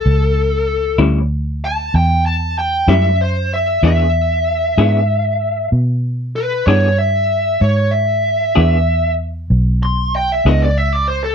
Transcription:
X:1
M:12/8
L:1/16
Q:3/8=64
K:Edor
V:1 name="Lead electric guitar"
A6 z4 a2 g2 a2 g2 e2 =c2 e2 | e12 z4 B2 c2 e4 | c2 e8 z4 =c'2 g e ^d =d e d =c A |]
V:2 name="Clean electric guitar"
z6 [A,,G,CE]2 z8 z2 [A,,G,CE]2 z4 | [E,B,D^G]2 z4 [E,B,DG]2 z8 z2 [E,B,DG]2 z4 | z6 [E,B,D^G]2 z8 z2 [E,B,DG]2 z4 |]
V:3 name="Fingered electric bass" clef=bass
C,,6 D,,6 E,,6 F,,6 | E,,6 ^G,,6 B,,6 =G,,6 | ^G,,6 E,,6 B,,,6 C,,6 |]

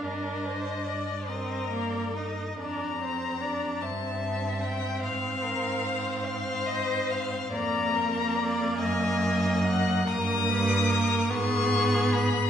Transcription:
X:1
M:6/8
L:1/8
Q:3/8=48
K:Fdor
V:1 name="Violin"
e3 B3 | b3 =a2 g | f3 c3 | [K:Ebm] b3 a2 g |
e'3 d'2 c' |]
V:2 name="Violin"
B c d e d e | d c d =e3 | c B c f e f | [K:Ebm] =d B d e3 |
B c B A3 |]
V:3 name="Viola"
D3 C B, E | D C D C3- | C6 | [K:Ebm] B,6 |
B,3 C3 |]
V:4 name="Cello" clef=bass
G,,6 | F,,3 G,,3 | A,,6 | [K:Ebm] F,,3 G,,3 |
=G,,3 A,,3 |]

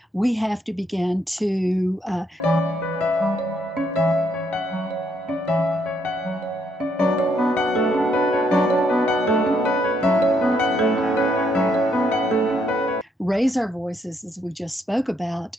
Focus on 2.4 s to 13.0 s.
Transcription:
X:1
M:4/4
L:1/8
Q:1/4=158
K:Bm
V:1 name="Grand piano"
d z B e z3 c | e z c f z3 d | e z c f z3 d | d z B f A z B c |
d z B f A z B c | e z B f A z B c | e z B f A z B c |]
V:2 name="Marimba"
c z4 c z C | c z4 c z C | c z4 c z C | C c z2 A C c z |
C c z2 A C c z | C c z2 A C c z | C c z2 A C c z |]
V:3 name="Clarinet"
z8 | z8 | z8 | D D D D D D D D |
D D D D D D D z | C C C C C C C C | C C C C C C C z |]
V:4 name="Bass clarinet" clef=bass
E, z3 G, z3 | E, z3 F, z3 | E, z3 F, z3 | F, z B, z A, z3 |
F, z B, z A, z3 | F, z B, z A, z3 | F, z B, z A, z3 |]
V:5 name="Bassoon" clef=bass
z8 | z8 | z8 | B,,8- |
B,,8 | A,,8- | A,,8 |]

